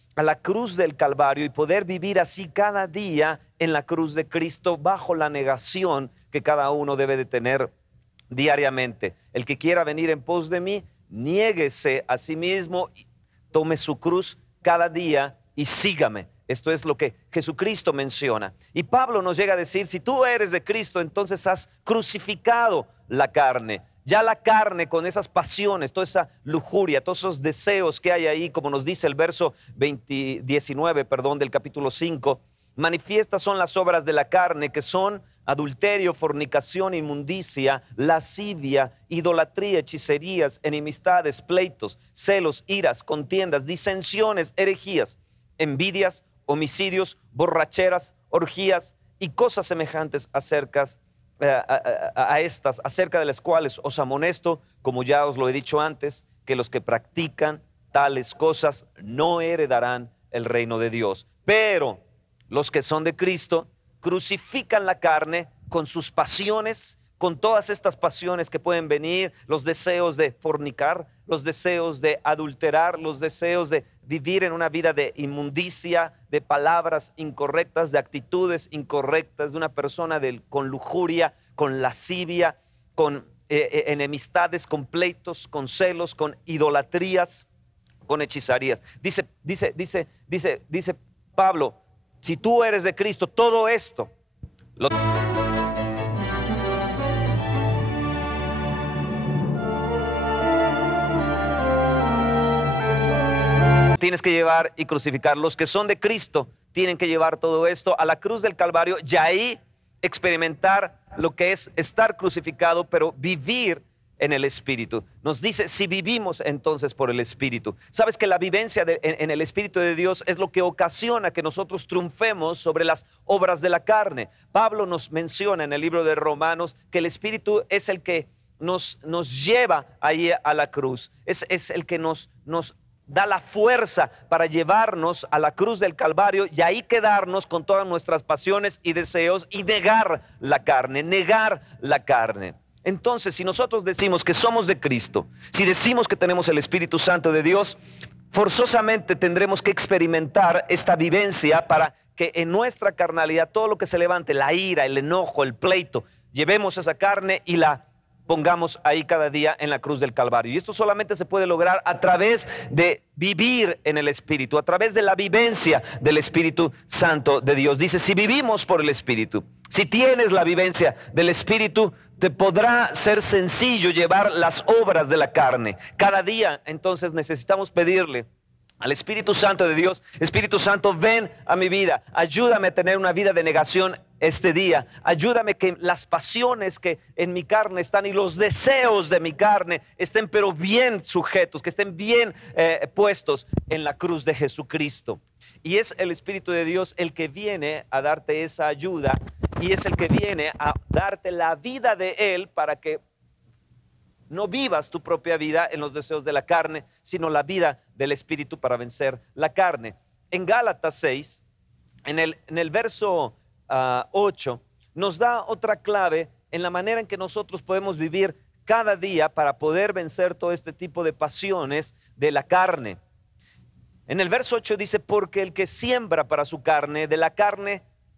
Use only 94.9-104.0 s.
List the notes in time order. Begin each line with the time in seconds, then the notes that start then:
Already playing: A2 C#4 E4 A4
94.93 A1 A2 A4 C#5 E5
95.14 F#4 A4 C#5 E5
95.35 A1 A2 E4 A4 C#5 E5
95.55 A4 C#5 E5
95.76 A1 A2 A4 C#5 E5
95.96 B2 A4 C#5 E5
96.03 B3
96.08 D4
96.12 G4
96.16 B1 B2 G3 G4 D5 G5
96.47 A3
96.55 G3 G4 D5 G5
96.81 A#2
96.85 G3
96.89 D4
96.94 G4
96.98 A#1 A#2 C#4 G4 D5 G5
97.23 A2 B3
97.27 G3
97.31 E4
97.36 A1 G4 A4 E5 A5
97.40 A2
97.54 C#4
97.65 D3
97.70 F#3
97.74 D4
97.79 D2 D3 D4 F#4 A4 D5
97.83 D3 A5
97.91 D3
97.98 D3
98.07 D3
98.15 D3
98.22 D3
98.30 D3
98.39 D3
98.46 D3
98.54 D3
98.63 D3
98.70 D3
98.78 D3
98.86 D3
98.94 D3
99.02 D3
99.10 D3
99.18 D3
99.26 D3
99.35 D3
99.40 D3
99.44 F3
99.49 D4
99.53 A4 F5
99.57 D2 D3 A3 A4 D5 F5 A5
99.87 A#3 A#4
99.98 A3 A4
100.39 E4 E5
100.69 D4 D5
100.78 F4 F5
101.03 D3
101.07 G3 E4 E5
101.12 E4
101.16 D4 G4 D5
101.20 E5 G5
101.49 D4 D5
101.58 C4 C5
102.00 A#3 A#4 E5
102.62 C#3
102.67 A3
102.72 E4
102.76 A3 G4 A4
102.80 C#2 C#3 A4 G5 A5
103.10 D4 D5
103.20 C#4 C#5
103.59 F4 F5
103.90 E4 E5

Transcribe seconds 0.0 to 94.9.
a la cruz del Calvario y poder vivir así cada día en la cruz de Cristo bajo la negación que cada uno debe de tener diariamente. El que quiera venir en pos de mí, niéguese a sí mismo, tome su cruz cada día y sígame. Esto es lo que Jesucristo menciona. Y Pablo nos llega a decir, si tú eres de Cristo, entonces has crucificado la carne. Ya la carne con esas pasiones, toda esa lujuria, todos esos deseos que hay ahí, como nos dice el verso 19 perdón, del capítulo 5, manifiestas son las obras de la carne, que son adulterio, fornicación, inmundicia, lascivia, idolatría, hechicerías, enemistades, pleitos, celos, iras, contiendas, disensiones, herejías, envidias, homicidios, borracheras, orgías y cosas semejantes acerca eh, a, estas, acerca de las cuales os amonesto, como ya os lo he dicho antes, que los que practican tales cosas no heredarán el reino de Dios. Pero los que son de Cristo crucifican la carne con sus pasiones con todas estas pasiones que pueden venir, los deseos de fornicar, los deseos de adulterar, los deseos de vivir en una vida de inmundicia, de palabras incorrectas, de actitudes incorrectas, de una persona con lujuria, con lascivia, con eh, eh, enemistades, con pleitos, con celos, con idolatrías, con hechizarías. Dice, dice, dice, dice, dice Pablo, si tú eres de Cristo, todo esto lo